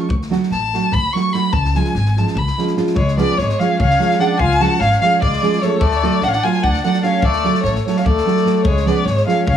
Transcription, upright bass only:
0.09 D2
0.50 A1
0.92 D2
1.53 C#2
1.95 G#1
2.35 C#2
2.95 C#2
3.38 G#1
3.80 C#2
4.39 C#2
4.80 G#1
5.21 C#2
5.80 D2
6.22 A1
6.64 D2
7.22 D2
7.63 A1
8.04 D2
8.64 C#2
9.05 G#1
9.46 C#2

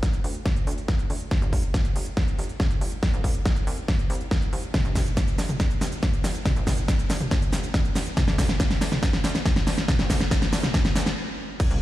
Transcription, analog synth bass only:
0.24 D2
0.67 D2
1.10 D2
1.42 G1
1.53 G1
1.96 G1
2.38 G1
2.81 G1
3.13 C2
3.24 C2
3.67 C2
4.10 C2
4.53 C2
4.85 G1
4.96 G1
5.38 G1
5.81 G1
6.24 G1
6.56 G1
6.67 G1
7.10 G1
7.53 G1
7.96 G1
8.28 D2
8.38 D2
8.81 D2
9.24 D2
9.67 D2
9.99 D2
10.10 D2
10.53 D2
10.96 D2
11.71 C2

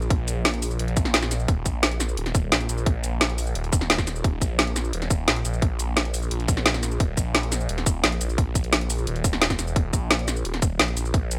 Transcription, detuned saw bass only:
Already playing: A#1
0.79 A#1
1.48 D#1
1.66 A#1
2.17 D#1
2.35 D#1
2.52 A#1
2.69 A#1
3.55 D#1
4.24 D#1
4.42 A#1
4.93 D#1
5.10 D#1
5.28 A#1
5.45 A#1
6.31 A#1
7.00 D#1
7.17 A#1
7.69 D#1
7.86 D#1
8.04 A#1
8.21 A#1
9.07 D#1
9.59 E1
9.76 D#1
9.93 A#1
10.45 D#1
10.62 D#1
10.80 A#1
10.97 A#1

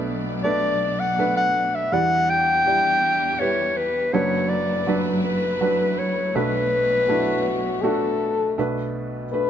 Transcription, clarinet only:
0.43 D5
0.99 F#5
1.37 F#5
1.75 E5
1.92 F#5
2.30 G5
3.40 C#5
3.77 B4
4.13 C#5
4.49 D5
5.24 B4
5.99 C#5
6.35 B4

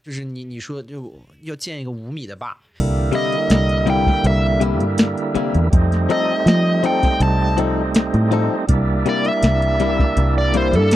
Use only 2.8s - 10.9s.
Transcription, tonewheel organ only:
Already playing: D3 G3 A#3 E4
5.70 G3 A3 C4
5.74 D#4
8.67 G3 A#3 D4
8.71 E4

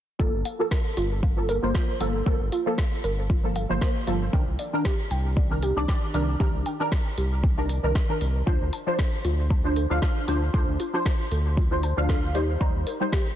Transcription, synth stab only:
0.19 F3 A#3 A4
0.59 F3 A#3 A4
1.37 F3 A#3 A4
1.62 F3 A#3 C5
1.74 F3 A#3 C5
2.00 F3 A#3 A4
2.26 F3 A#3 A4
2.66 F3 A#3 A4
3.44 F3 A#3 A4
3.69 F3 A#3 C5
3.81 F3 A#3 C5
4.07 F3 A#3 A4
4.33 D#3 D4 A#4
4.73 D#3 D4 A#4
5.50 D#3 D4 A#4
5.76 D#3 D4 D5
5.88 D#3 D4 D5
6.14 D#3 D4 A#4
6.40 D#3 D4 A#4
6.80 D#3 D4 A#4
7.57 D#3 D4 A#4
7.83 D#3 D4 A#4
8.09 D#3 D4 A#4
8.46 F3 D4 C5
8.87 F3 D4 C5
9.64 F3 D4 C5
9.90 F3 D4 F5
10.02 D4 F5
10.27 F3 D4 C5
10.53 F3 D4 C5
10.93 F3 D4 C5
11.71 F3 D4 C5
11.97 F3 D4 F5
12.09 F3 D4 F5
12.34 G3 D#4 C5
12.60 G3 D#4 C5
13.00 G3 D#4 C5

